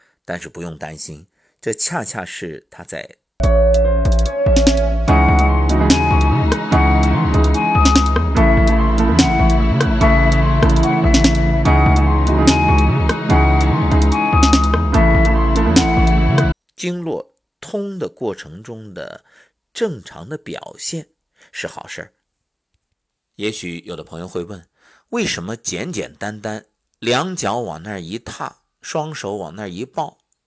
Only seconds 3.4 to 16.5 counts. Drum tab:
HH |x--------x--------x-x-x-x--------x-----x--------|x--------x--------x-----x--------x--------x-----|x--------x--------x--x--x--------x-----x--------|x--------x--------x-----x--------x--------x-----|
SD |---------------------------------o--o-----------|------------------------o-----------------r-----|---------------------------------o--o-----r-----|------------------------o-----------------r-----|

HH |x--------x--------x-x-x-x--------x-----x--------|x--------x--------x-----x--------x--------x-----|x--------x--------x--x--x--------x-----x--------|x--------x--------x-----x--------x--------x-----|
SD |------------------r--------------o--o-----------|------------------------o-----------------r-----|---------------------------------o--o-----r-----|------------------------o-----------------r-----|